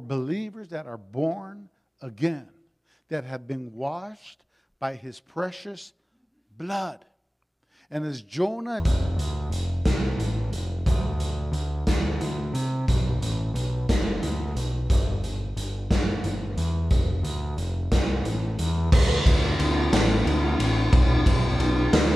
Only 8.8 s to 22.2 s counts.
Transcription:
8.85 picked electric bass F1, kick, closed hi-hat
9.17 picked electric bass D2, closed hi-hat
9.50 picked electric bass F1, closed hi-hat
9.85 picked electric bass C2, kick, snare, closed hi-hat
10.17 picked electric bass A1, closed hi-hat
10.52 picked electric bass F1, closed hi-hat
10.86 picked electric bass D2, kick, closed hi-hat
11.20 closed hi-hat
11.52 picked electric bass D2, closed hi-hat
11.87 picked electric bass D2, kick, snare, closed hi-hat
12.21 picked electric bass D2, closed hi-hat
12.54 picked electric bass C3, closed hi-hat
12.88 picked electric bass B1, kick, closed hi-hat
13.21 picked electric bass A1, closed hi-hat
13.54 picked electric bass B1, closed hi-hat
13.89 picked electric bass F#1, kick, snare, closed hi-hat
14.23 picked electric bass D2, closed hi-hat
14.55 picked electric bass B1, closed hi-hat
14.90 picked electric bass G1, kick, closed hi-hat
15.24 closed hi-hat
15.57 picked electric bass G1, closed hi-hat
15.90 picked electric bass G1, kick, snare, closed hi-hat
16.24 picked electric bass G1, closed hi-hat
16.57 picked electric bass E2, closed hi-hat
16.91 picked electric bass F1, kick, closed hi-hat
17.23 picked electric bass D2, closed hi-hat
17.56 picked electric bass F1, closed hi-hat
17.92 picked electric bass C2, kick, snare, closed hi-hat
18.24 picked electric bass A1, closed hi-hat
18.59 picked electric bass E2, closed hi-hat
18.92 picked electric bass D2, kick, crash
19.25 picked electric bass D2, kick, ride
19.59 picked electric bass D2, ride
19.92 picked electric bass A1, snare, ride
20.25 picked electric bass D2, ride
20.59 picked electric bass A1, ride
20.93 picked electric bass B1, kick, ride
21.26 picked electric bass B1, kick, ride
21.59 picked electric bass B1, ride
21.93 picked electric bass D2, snare, ride

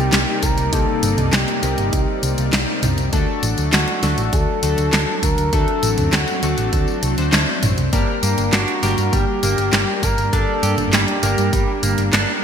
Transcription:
Already playing: supersaw synth C3 G3 A#3 D#4 D5, analog polysynth C4 D#4 G4 A#4, analog synth lead G4
0.13 picked electric bass C2, snare, clap, closed hi-hat, tambourine
0.42 picked electric bass C2, analog synth lead A#4, kick, closed hi-hat, tambourine
0.58 picked electric bass C2, closed hi-hat, tambourine
0.72 picked electric bass C2, analog polysynth A#3 C4 D#4 G4, analog synth lead A4, kick, closed hi-hat, tambourine
1.03 picked electric bass G1, closed hi-hat, tambourine
1.18 picked electric bass C2, closed hi-hat, mid tom, tambourine
1.33 picked electric bass C2, analog synth lead G4, snare, clap, closed hi-hat, tambourine
1.48 closed hi-hat
1.63 picked electric bass C2, analog polysynth C4 D#4 G4 A#4, closed hi-hat, tambourine
1.78 picked electric bass G1, closed hi-hat, tambourine
1.93 picked electric bass C2, kick, closed hi-hat, tambourine
2.23 picked electric bass C2, closed hi-hat, tambourine
2.38 picked electric bass C2, closed hi-hat, tambourine
2.53 picked electric bass C2, snare, clap, closed hi-hat, tambourine
2.83 picked electric bass C2, closed hi-hat, mid tom, tambourine
2.98 picked electric bass C2, closed hi-hat, tambourine
3.13 picked electric bass D2, supersaw synth F#3, analog polysynth A3 D4 F#4 A4, kick, closed hi-hat, tambourine
3.43 picked electric bass A1, closed hi-hat, tambourine
3.58 picked electric bass D2, closed hi-hat, tambourine
3.73 picked electric bass D2, analog synth lead F#4, snare, clap, closed hi-hat, tambourine
3.88 closed hi-hat
4.03 picked electric bass D2, analog polysynth A3 D4 F#4 A4, snare, closed hi-hat, tambourine
4.18 picked electric bass A1, closed hi-hat, tambourine
4.33 picked electric bass D2, analog synth lead A4, kick, closed hi-hat, tambourine
4.63 picked electric bass D2, analog polysynth A3 D4 F#4 A4, closed hi-hat, tambourine
4.78 picked electric bass D2, closed hi-hat, tambourine
4.93 picked electric bass D2, snare, clap, closed hi-hat, tambourine
5.23 picked electric bass D2, analog synth lead A#4, kick, closed hi-hat, tambourine
5.38 picked electric bass D2, closed hi-hat, tambourine
5.53 picked electric bass D2, analog polysynth A3 D4 F#4 A4, supersaw synth C4, analog synth lead A4, kick, closed hi-hat, tambourine
5.68 closed hi-hat
5.83 picked electric bass A1, closed hi-hat, tambourine
5.98 picked electric bass D2, closed hi-hat, mid tom, tambourine
6.13 picked electric bass D2, analog synth lead F#4, snare, clap, closed hi-hat, tambourine
6.28 closed hi-hat, tambourine
6.43 picked electric bass D2, analog polysynth A3 D4 F#4 A4, closed hi-hat, tambourine
6.58 picked electric bass A1, closed hi-hat, tambourine
6.73 picked electric bass D2, kick, closed hi-hat, tambourine
6.88 tambourine
7.03 picked electric bass C2, closed hi-hat, tambourine
7.18 picked electric bass D2, analog polysynth A3 D4 F#4 C5, closed hi-hat, tambourine
7.33 picked electric bass D2, snare, clap, closed hi-hat, tambourine
7.63 picked electric bass A1, closed hi-hat, mid tom, tambourine
7.78 picked electric bass C2, closed hi-hat, tambourine
7.93 picked electric bass G1, clean electric guitar G3, supersaw synth G3 A#3 D4, analog polysynth A#3 D4 G4 A#4, kick, closed hi-hat, tambourine
8.23 picked electric bass G2, clean electric guitar A#3, closed hi-hat, tambourine
8.38 picked electric bass G1, closed hi-hat, tambourine
8.53 picked electric bass G1, clean electric guitar D4, analog synth lead F#4, snare, clap, closed hi-hat, tambourine
8.68 closed hi-hat
8.83 picked electric bass G1, analog polysynth G3 A#3 D4 A#4, clean electric guitar G4, snare, closed hi-hat, tambourine
8.98 picked electric bass G2, closed hi-hat, tambourine
9.13 picked electric bass G1, clean electric guitar G3, analog synth lead G4, kick, closed hi-hat, tambourine
9.43 picked electric bass G1, analog polysynth A#3 D4 G4 A#4, clean electric guitar A#3, closed hi-hat, tambourine
9.58 picked electric bass G1, closed hi-hat, tambourine
9.73 picked electric bass G1, clean electric guitar G3, snare, clap, closed hi-hat, tambourine
10.03 picked electric bass G1, clean electric guitar A#3, analog synth lead A#4, kick, closed hi-hat, tambourine
10.18 picked electric bass G1, closed hi-hat, tambourine
10.33 picked electric bass G1, analog polysynth A#3 D4 G4 D5, clean electric guitar D4, analog synth lead A4, kick, closed hi-hat, tambourine
10.63 picked electric bass G2, clean electric guitar G4, closed hi-hat, tambourine
10.78 picked electric bass G1, closed hi-hat, mid tom, tambourine
10.93 picked electric bass G1, clean electric guitar G3, analog synth lead G4, snare, clap, closed hi-hat, tambourine
11.08 closed hi-hat
11.23 picked electric bass G1, clean electric guitar A#3, analog polysynth A#3 D4 G4 A#4, closed hi-hat, tambourine
11.38 picked electric bass G2, closed hi-hat, tambourine
11.53 picked electric bass G1, clean electric guitar G3, kick, closed hi-hat, tambourine
11.83 picked electric bass G1, clean electric guitar A#3, closed hi-hat, tambourine
11.98 picked electric bass G1, closed hi-hat, tambourine
12.13 picked electric bass G1, clean electric guitar D4, snare, clap, closed hi-hat, tambourine

